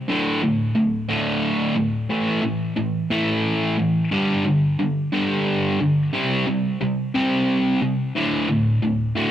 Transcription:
distorted electric guitar
0.08 D2 A2 D3
0.43 D2 A2
0.75 D2 A2
1.09 D2 A2 D3
1.76 D2 A2
2.10 A2 E3 A3
2.42 A2 E3
2.76 A2 E3
3.10 A2 E3 A3
3.79 A2 E3
4.11 G2 D3 G3
4.45 G2 D3
4.79 G2 D3
5.13 G2 D3 G3
5.80 G2 D3
6.14 C3 G3 C4
6.47 C3 G3
6.81 C3 G3
7.14 C3 G3 C4
7.81 C3 G3
8.15 D2 A2 D3
8.49 D2 A2
8.82 D2 A2
9.15 D2 A2 D3

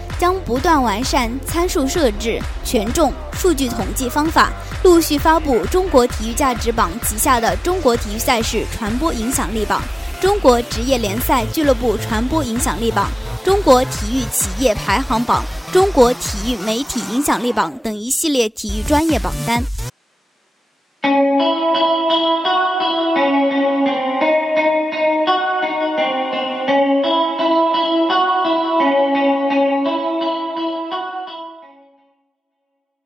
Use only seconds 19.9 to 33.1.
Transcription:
clean electric guitar
21.04 C#4
21.40 E4
21.75 E4
22.10 E4
22.45 F#4
22.80 E4
23.16 C#4
23.51 C#4
23.86 C4
24.21 D#4
24.57 D#4
24.92 D#4
25.27 F#4
25.62 D#4
25.98 C4
26.33 C4
26.68 C#4
27.04 E4
27.39 E4
27.74 E4
28.10 F#4
28.45 E4
28.80 C#4
29.15 C#4
29.50 C#4
29.86 E4
30.21 E4
30.57 E4
30.92 F#4
31.27 E4
31.62 C#4
31.98 C#4

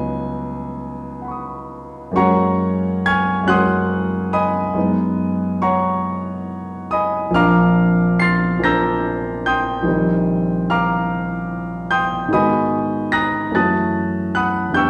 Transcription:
grand piano
Already playing: C#2 F#3 B3 C#4 D#4 D#5 G#5
1.22 F#5 B5
1.28 C#6 D#6
2.11 F#2 G#3 A#3 C#4
2.16 F#4 C#5 F#5 A#5 C#6
3.06 G#5 C#6 F6 G#6
3.43 F#2 G#3 A#3 C#4
3.48 F#4 F#5 C6 D#6 F#6
4.33 D#5 G#5 B5 D#6
4.73 F#2 G#3 B3
4.77 D#4
5.62 C#5 F#5 A#5 C#6
6.91 D#5 G#5 B5 D#6
7.31 A#1 F3 A#3 C4 F6
7.35 D4 F5 A#5 D6
8.19 C6 F6 A6 C7
8.59 A#1 F3 A#3 C4
8.64 D4 A#5 E6 G6 A#6
9.46 G5 C6 D#6 G6
9.82 A#1 D#3 G3 C4
9.87 D#4
10.70 F5 A#5 D6 F6
11.91 G5 C6 D#6 G6
12.28 G#2 D#3 G#3 B3
12.33 F#4 D#5 G#5 B5 D#6
13.12 A#5 D#6 F#6 A#6
13.51 F#2 E3 A3 C#4
13.55 F#4 A5 D#6 F#6 A6
14.35 F#5 B5 D#6 F#6
14.70 E2 E3 B3 D4
14.74 G4 G5 C#6 E6 G6

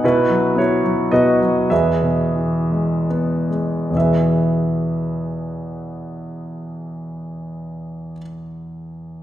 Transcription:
grand piano
0.04 B2 E4 F#4 B4
0.29 F#3
0.55 B3 E4 F#4 C#5
0.84 F#3
1.12 B2 F#4 B4 D#5
1.41 F#3
1.70 E2 G#4 B4 E5
2.02 B2
2.35 E3
2.71 G#3
3.10 B3
3.51 G#3
3.90 E2 B2
3.95 E3 B3 E5
3.99 G#4 B4

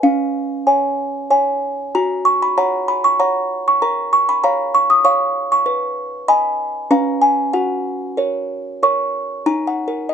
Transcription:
music box
0.03 C#4 F5
0.67 C#5 G#5
1.31 C#5 G#5
1.95 F#4 A#5
2.25 C#6
2.42 B5
2.58 C#5 F#5 A#5
2.88 B5
3.04 C#6
3.20 C#5 F#5 A#5
3.68 C#6
3.82 A#4 A#5
4.13 C#6
4.29 B5
4.44 C#5 F5 A#5
4.75 C#6
4.90 D#6
5.05 C#5 F5 C#6
5.52 C#6
5.66 B4
6.28 D#5 G#5 B5
6.91 C#4 B4 F5 A#5
7.22 G#5
7.53 F#4 F#5
8.17 A#4 C#5
8.83 A#4 C#5 C#6
9.46 D#4 A#5
9.67 F#5
9.88 A#4
10.09 D#5

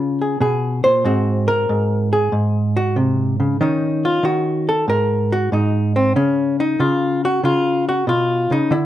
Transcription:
hollow-body jazz guitar
Already playing: C#3 C#4 F4
0.21 G#4
0.40 B2 G#4
0.84 A#2 C5
1.04 G#2 C4 F#4
1.48 A#4
1.69 G#2
2.13 G#4
2.32 G#2
2.77 F#4
2.96 C3
3.40 C#3
3.61 D#3 C#4 D#4
4.05 F4
4.23 D#3 F#4
4.69 A4
4.88 G#2 A#4
5.32 F#4
5.52 G#2 D#4
5.96 C4
6.16 C#3 C#4
6.60 D#4
6.80 C#3 F4
7.25 F#4
7.43 C#3 F4
7.89 F#4
8.07 B2 F4
8.51 C#3 D#4
8.71 D3 E4

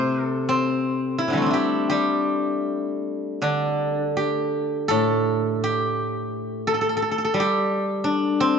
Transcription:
guzheng
Already playing: C3 E3 A3 E4 G4 A4 C5
0.25 A4
0.49 C4
1.18 E4
1.28 C3 D3
1.32 E3 G3
1.37 A3
1.42 C4
1.46 D4
1.51 E4 G4
1.90 G3 G4
3.42 D3 D4
4.17 G4
4.88 A2 A4
5.64 G4
6.67 A4
6.74 A4
6.81 A4
6.89 A4
6.97 A4
7.02 A4
7.11 A4
7.18 A4
7.25 A4
7.34 G3
7.40 G4
8.04 D4
8.40 C4

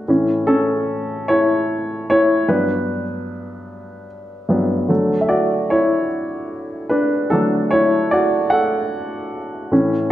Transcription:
upright piano
Already playing: A3 F#4
0.08 A2 E3 C#4
0.47 C#4 A4
1.28 E4 C#5
2.10 E4 C#5
2.48 G2 F#3 B3 D4 B4
4.49 G2 F#3 B3
4.88 D3 F#3 A3
5.21 E5
5.29 F#4 D5
5.70 E4 C#5
6.89 D4 B4
7.30 D3 F#3 A3 D4 A4
7.71 E4 C#5
8.11 F#4 D5
8.50 A4 F#5
9.72 A2 E3 C#4

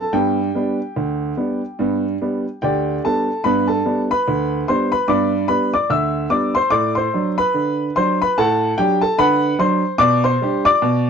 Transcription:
upright piano
Already playing: A5
0.00 A4
0.13 G2 B3 G4 G5
0.55 G3 B3 D4
0.96 D2
1.37 G3 B3 D4
1.79 G2 B3
2.21 G3 B3 D4
2.62 D2 G4 D5 G5
3.04 G3 B3 D4 A4 A5
3.44 G2 B3 B4 B5
3.68 A4 A5
3.85 G3 B3 D4
4.11 B4 B5
4.28 D2
4.68 G3 B3 D4 C5 C6
4.92 B4 B5
5.08 G2 B3 D5 B5 D6
5.48 G3 B3 D4 B4 B5
5.74 D5 D6
5.90 D2 E5 E6
6.30 G3 B3 D4 D5 D6
6.55 C5 C6
6.70 A2 D5 D6
6.95 C5 C6
7.14 F#3 D4
7.38 B4 B5
7.54 D3
7.96 F#3 D4 C5 C6
8.22 B4 B5
8.38 A2 A4 F#5 A5
8.78 F#3 D4 G4 G5
9.01 A4 A5
9.18 D3 B4 F#5 B5
9.59 F#3 D4 C5 C6
9.98 B2 D5 D6
10.24 C5 C6
10.42 G3 D4 G4
10.65 D5 D6
10.82 B2

